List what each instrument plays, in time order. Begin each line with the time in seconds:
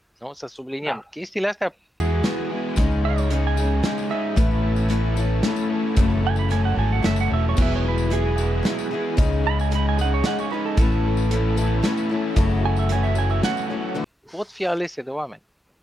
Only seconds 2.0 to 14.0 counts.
Already playing: fingered electric bass E2, steel-string acoustic guitar E3 B3 F#4 G#4, tonewheel organ B3 E4 F#4 G#4, overdriven electric guitar G#4
2.00 overdriven electric guitar E2 E3 G#3 B3 E4, electric slide guitar G#4
2.23 steel-string acoustic guitar E3 F#4, overdriven electric guitar G#3 B3 E4, snare, closed hi-hat
2.28 overdriven electric guitar G#4
2.50 overdriven electric guitar G#3 B3 E4 G#4
2.75 fingered electric bass C#2, overdriven electric guitar C#3 G#3 C#4 D#4 G#4, tonewheel organ G#3 C#4 D#4 G#4, kick, closed hi-hat, tambourine
2.91 tambourine
3.03 overdriven electric guitar C#4 D#4 G#4, electric slide guitar F#5
3.18 electric slide guitar C#5, tambourine
3.29 overdriven electric guitar G#3 C#4 D#4 G#4, closed hi-hat
3.47 electric slide guitar G#5
3.56 overdriven electric guitar C#3 G#3 C#4 D#4 G#4, tambourine
3.83 overdriven electric guitar G#3 C#4 D#4 G#4, snare, closed hi-hat
3.98 tambourine
4.09 overdriven electric guitar C#4 D#4 G#4, electric slide guitar E5
4.35 fingered electric bass A1, overdriven electric guitar A2 E3 A3 C#4 A4, tonewheel organ B3 C#4 A4, steel-string acoustic guitar E4 B4, kick, closed hi-hat, tambourine
4.39 tonewheel organ E4
4.51 tambourine
4.62 overdriven electric guitar C#4 A4
4.66 overdriven electric guitar A3
4.76 tambourine
4.88 overdriven electric guitar E3 A3 C#4 A4, steel-string acoustic guitar E4 B4, closed hi-hat
5.15 overdriven electric guitar A2 E3 A3 C#4 A4, steel-string acoustic guitar E4 B4, tambourine
5.42 overdriven electric guitar E3 A3 C#4 A4, steel-string acoustic guitar E4, snare, closed hi-hat
5.47 steel-string acoustic guitar B4
5.56 tambourine
5.70 overdriven electric guitar A3 C#4 A4
5.96 fingered electric bass F#1, overdriven electric guitar F#2 C#3 F#3 A3 C#4 A4, steel-string acoustic guitar E3, tonewheel organ A3 C#4 E4 F#4, kick, closed hi-hat, tambourine
6.10 tambourine
6.23 overdriven electric guitar F#3 A3 C#4 A4, electric slide guitar G#5
6.36 electric slide guitar B5, tambourine
6.49 steel-string acoustic guitar E3, overdriven electric guitar F#3 A3 C#4, electric slide guitar G#5, closed hi-hat, tambourine
6.53 overdriven electric guitar A4
6.65 electric slide guitar F#5
6.75 fingered electric bass G#1, overdriven electric guitar F#2 C#3 F#3 A3 C#4 A4, electric slide guitar G#5
6.92 electric slide guitar F#5
7.01 fingered electric bass F#1, steel-string acoustic guitar E3, overdriven electric guitar F#3 A3 C#4 A4, snare, closed hi-hat, tambourine
7.06 electric slide guitar E5
7.16 tambourine
7.21 electric slide guitar F#5
7.28 fingered electric bass E1, overdriven electric guitar F#3 A3 C#4 A4
7.33 electric slide guitar E5
7.49 electric slide guitar C#5
7.55 fingered electric bass E1, overdriven electric guitar E2 B2 E3 B3 E4 G#4, steel-string acoustic guitar F#3, tonewheel organ G#3 B3 E4 F#4, kick, crash, tambourine
7.62 electric slide guitar E5
7.71 tambourine
7.76 electric slide guitar C#5
7.83 overdriven electric guitar E3 B3 E4 G#4
7.88 electric slide guitar B4
7.98 tambourine
8.09 overdriven electric guitar E3 B3 E4, steel-string acoustic guitar F#3, closed hi-hat
8.13 overdriven electric guitar G#4, electric slide guitar G#4
8.36 overdriven electric guitar E2 B2 E3 B3 E4 G#4, tambourine
8.63 overdriven electric guitar E3 B3 E4 G#4, steel-string acoustic guitar F#3, snare, closed hi-hat
8.79 tambourine
8.91 overdriven electric guitar B3 E4 G#4
8.95 overdriven electric guitar E3
9.18 fingered electric bass C#2, overdriven electric guitar C#3 G#3 C#4 D#4 G#4, tonewheel organ G#3 C#4 D#4 G#4, kick, closed hi-hat, tambourine
9.33 tambourine
9.43 overdriven electric guitar C#4 D#4 G#4, electric slide guitar B5
9.59 electric slide guitar G#5, tambourine
9.71 overdriven electric guitar G#3 C#4 D#4 G#4, closed hi-hat
9.75 electric slide guitar B5
9.89 electric slide guitar G#5
9.97 overdriven electric guitar C#3 G#3 C#4 D#4 G#4, electric slide guitar F#5, tambourine
10.14 electric slide guitar C#5
10.24 overdriven electric guitar G#3 C#4 D#4 G#4, electric slide guitar F#5, snare, closed hi-hat
10.39 electric slide guitar C#5, tambourine
10.51 overdriven electric guitar C#4 D#4 G#4, electric slide guitar B4
10.66 electric slide guitar A4
10.77 fingered electric bass A1, overdriven electric guitar A2 E3 A3 C#4 A4, tonewheel organ B3 C#4 E4 A4, steel-string acoustic guitar E4, electric slide guitar A4, kick, closed hi-hat, tambourine
10.81 steel-string acoustic guitar B4
10.92 tambourine
11.04 overdriven electric guitar A3 C#4 A4
11.17 tambourine
11.30 overdriven electric guitar E3 A3 C#4, steel-string acoustic guitar E4 B4, closed hi-hat
11.34 overdriven electric guitar A4
11.56 overdriven electric guitar A2 E3 A3 C#4 A4, steel-string acoustic guitar E4 B4, tambourine
11.82 overdriven electric guitar E3 A3 C#4 A4, steel-string acoustic guitar E4 B4, snare, closed hi-hat
11.98 tambourine
12.09 overdriven electric guitar C#4 A4, steel-string acoustic guitar E4 B4
12.14 overdriven electric guitar A3
12.36 fingered electric bass F#1, overdriven electric guitar F#2 C#3 F#3 A3 C#4 F#4, steel-string acoustic guitar E3 A4, tonewheel organ C#4 E4 F#4 A4, kick, closed hi-hat, tambourine
12.50 tambourine
12.62 overdriven electric guitar F#3 A3 C#4 F#4, electric slide guitar G#5
12.76 electric slide guitar E5, tambourine
12.87 steel-string acoustic guitar E3, overdriven electric guitar F#3 A3 C#4 F#4, closed hi-hat
12.92 steel-string acoustic guitar A4, electric slide guitar G#5
13.03 electric slide guitar E5, tambourine
13.15 overdriven electric guitar F#2 C#3 F#3 A3 C#4 F#4, electric slide guitar G#5, tambourine
13.30 electric slide guitar E5, tambourine
13.41 steel-string acoustic guitar E3, overdriven electric guitar F#3 A3 C#4 F#4, electric slide guitar F#5, snare, closed hi-hat
13.47 steel-string acoustic guitar A4
13.57 tambourine
13.67 overdriven electric guitar F#3 A3 C#4 F#4, steel-string acoustic guitar A4
13.73 steel-string acoustic guitar E3
13.95 overdriven electric guitar D3, steel-string acoustic guitar E3 A3 E4 F#4